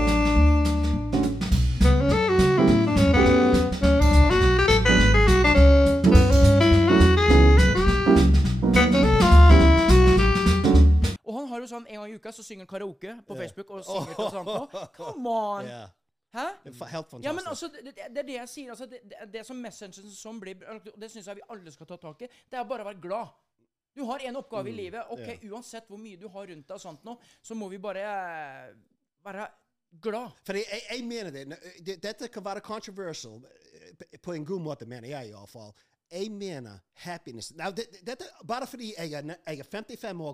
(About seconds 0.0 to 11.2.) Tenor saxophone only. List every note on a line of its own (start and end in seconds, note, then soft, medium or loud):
0.00 1.26 D4 medium
1.84 2.02 B3 medium
2.01 2.14 C#4 medium
2.13 2.30 A4 medium
2.29 2.59 F#4 medium
2.58 2.86 E4 medium
2.86 2.99 D4 medium
2.98 3.13 C#4 medium
3.13 3.68 B3 medium
3.82 4.02 C#4 medium
4.01 4.31 D4 loud
4.30 4.58 F#4 loud
4.58 4.67 G4 loud
4.68 4.77 A4 medium
4.85 5.13 B4 loud
5.14 5.29 G#4 medium
5.27 5.44 F#4 loud
5.44 5.49 D4 medium
5.54 5.99 C#4 medium
6.11 6.32 B3 medium
6.31 6.60 C#4 medium
6.60 6.90 E4 medium
6.88 7.16 F#4 medium
7.17 7.59 G#4 medium
7.57 7.74 B4 medium
7.75 8.29 G4 medium
8.76 8.83 B3 medium
8.93 9.05 C#4 medium
9.04 9.23 A4 loud
9.22 9.52 F4 loud
9.50 9.92 E4 medium
9.90 10.18 F#4 loud
10.18 10.61 G4 medium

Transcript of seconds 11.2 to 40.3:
Og han har jo sånn en gang i uka så synger han karaoke på Facebook. og synger til sånn på. Come on! Hæ? Helt fantastisk. Ja, men altså, det, det det er det jeg sier. Altså, det, det, det som messengeren som blir det syns jeg vi alle skal ta tak i. Det er bare å være glad. Du har en oppgave i livet. Ok, Uansett hvor mye du har rundt deg, og sånt nå, så må vi bare eh, være glad. For jeg, jeg, jeg mener det. det. Dette kan være controversial, på en god måte, mener jeg iallfall. Jeg mener happiness Now, det, det- dette, Bare fordi jeg er, jeg er 55 år